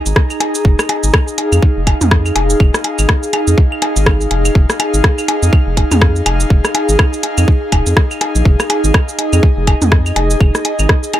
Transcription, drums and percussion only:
0.06 closed hi-hat, shaker
0.16 kick, cross-stick
0.30 claves, shaker
0.40 closed hi-hat, percussion blips
0.55 shaker
0.65 kick
0.79 cross-stick, claves, shaker
0.89 closed hi-hat, percussion blips
1.03 shaker
1.14 kick, cross-stick, closed hi-hat, claves
1.28 shaker
1.38 closed hi-hat, percussion blips
1.52 claves, shaker
1.62 kick
1.87 kick, closed hi-hat, percussion blips, claves
2.01 closed hi-hat, mid tom, shaker
2.11 kick, cross-stick
2.26 claves, shaker
2.36 closed hi-hat, percussion blips
2.50 shaker
2.60 kick, claves
2.74 cross-stick, shaker
2.84 closed hi-hat, percussion blips
2.99 claves, shaker
3.09 kick, cross-stick, closed hi-hat
3.23 shaker
3.33 closed hi-hat, percussion blips, claves
3.48 shaker
3.58 kick
3.72 claves
3.82 closed hi-hat, percussion blips
3.96 closed hi-hat, shaker
4.06 kick, cross-stick, claves
4.21 shaker
4.31 closed hi-hat, percussion blips
4.45 claves, shaker
4.55 kick
4.70 cross-stick, shaker
4.80 closed hi-hat, percussion blips, claves
4.94 shaker
5.04 kick, cross-stick, closed hi-hat
5.18 claves, shaker
5.28 closed hi-hat, percussion blips
5.43 shaker
5.53 kick, claves
5.77 kick, closed hi-hat, percussion blips
5.92 closed hi-hat, mid tom, claves, shaker
6.01 kick, cross-stick
6.16 shaker
6.26 closed hi-hat, percussion blips, claves
6.40 shaker
6.50 kick
6.65 cross-stick, claves, shaker
6.75 closed hi-hat, percussion blips
6.89 shaker
6.99 kick, cross-stick, closed hi-hat, claves
7.13 shaker
7.23 closed hi-hat, percussion blips
7.38 claves, shaker
7.48 kick
7.72 kick, closed hi-hat, percussion blips, claves
7.87 closed hi-hat, shaker
7.97 kick, cross-stick
8.11 claves, shaker
8.21 closed hi-hat, percussion blips
8.35 shaker
8.45 kick
8.60 cross-stick, claves, shaker
8.70 closed hi-hat, percussion blips
8.84 shaker
8.94 kick, cross-stick, closed hi-hat, claves
9.09 shaker
9.19 closed hi-hat, percussion blips
9.33 claves, shaker
9.43 kick
9.67 kick, closed hi-hat, percussion blips, claves
9.82 closed hi-hat, mid tom, shaker
9.92 kick, cross-stick
10.06 claves, shaker
10.16 closed hi-hat, percussion blips
10.30 shaker
10.40 kick, claves
10.55 cross-stick, shaker
10.65 closed hi-hat, percussion blips
10.79 claves, shaker
10.89 kick, cross-stick, closed hi-hat
11.03 shaker
11.13 closed hi-hat, percussion blips, claves

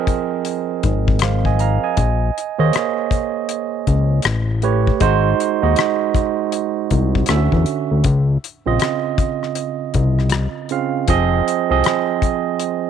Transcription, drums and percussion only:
0.07 kick, closed hi-hat
0.45 closed hi-hat
0.83 kick, closed hi-hat
1.08 kick
1.19 cross-stick, closed hi-hat
1.45 kick
1.59 closed hi-hat
1.97 kick, closed hi-hat
2.38 closed hi-hat
2.73 cross-stick, closed hi-hat
3.11 kick, closed hi-hat
3.49 closed hi-hat
3.87 kick, closed hi-hat
4.22 cross-stick, closed hi-hat
4.62 closed hi-hat
4.87 kick
5.00 kick, closed hi-hat
5.40 closed hi-hat
5.76 cross-stick, closed hi-hat
6.14 kick, closed hi-hat
6.52 closed hi-hat
6.91 kick, closed hi-hat
7.15 kick
7.26 cross-stick, closed hi-hat
7.52 kick
7.66 closed hi-hat
8.04 kick, closed hi-hat
8.44 closed hi-hat
8.80 cross-stick, closed hi-hat
9.18 kick, closed hi-hat
9.43 cross-stick
9.55 closed hi-hat
9.94 kick, closed hi-hat
10.19 cross-stick
10.29 cross-stick, closed hi-hat
10.69 closed hi-hat
11.08 kick, closed hi-hat
11.48 closed hi-hat
11.84 cross-stick, closed hi-hat
12.22 kick, closed hi-hat
12.60 closed hi-hat

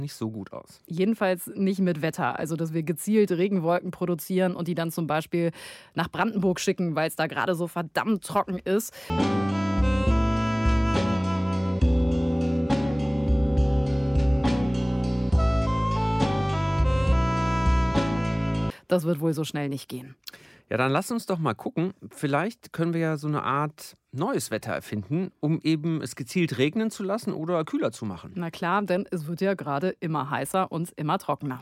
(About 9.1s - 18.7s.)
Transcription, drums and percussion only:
9.20 snare, ride
9.48 ride
9.78 kick, ride
10.07 kick, ride
10.36 ride
10.65 kick, snare, ride
10.93 snare, ride
11.23 ride
11.52 ride
11.81 kick, ride
12.11 ride
12.41 ride
12.70 snare, ride
12.99 ride
13.28 kick, ride
13.57 kick, ride
13.86 ride
14.15 kick, snare, ride
14.45 snare, ride
14.74 ride
15.03 ride
15.32 kick, ride
15.61 ride
15.91 ride
16.20 snare, ride
16.49 ride
16.78 kick, ride
17.07 kick, ride
17.36 ride
17.66 kick, snare, ride
17.95 snare, ride
18.24 ride
18.54 ride

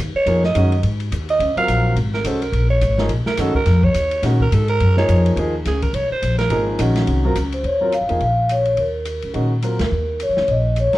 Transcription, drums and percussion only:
0.26 ride
0.44 snare
0.55 hi-hat pedal, ride
0.72 ride
0.83 ride
1.00 ride
1.12 hi-hat pedal, ride
1.29 ride
1.40 ride
1.57 ride
1.68 hi-hat pedal, ride
1.96 ride
2.14 snare
2.25 hi-hat pedal, ride
2.42 ride
2.53 ride
2.81 hi-hat pedal, ride
2.98 snare
3.09 ride
3.26 snare
3.37 snare, hi-hat pedal, ride
3.55 kick
3.66 snare, ride
3.83 kick
3.94 hi-hat pedal, ride
4.11 ride
4.23 snare, ride
4.40 kick
4.52 hi-hat pedal, ride
4.68 ride
4.80 ride
4.97 snare
5.09 hi-hat pedal, ride
5.26 ride
5.37 ride
5.65 snare, hi-hat pedal, ride
5.82 kick, ride
5.94 ride
6.23 hi-hat pedal, ride
6.39 snare, ride
6.50 ride
6.79 hi-hat pedal, ride
6.96 snare, ride
7.07 ride
7.35 hi-hat pedal, ride
7.52 ride
7.64 ride
7.92 hi-hat pedal, ride
8.09 ride
8.20 ride
8.49 hi-hat pedal, ride
8.65 ride
8.77 ride
9.05 hi-hat pedal, ride
9.22 ride
9.34 ride
9.62 hi-hat pedal, ride
9.79 snare, ride
10.20 hi-hat pedal, ride
10.37 snare
10.48 ride
10.76 hi-hat pedal, ride
10.93 snare, ride

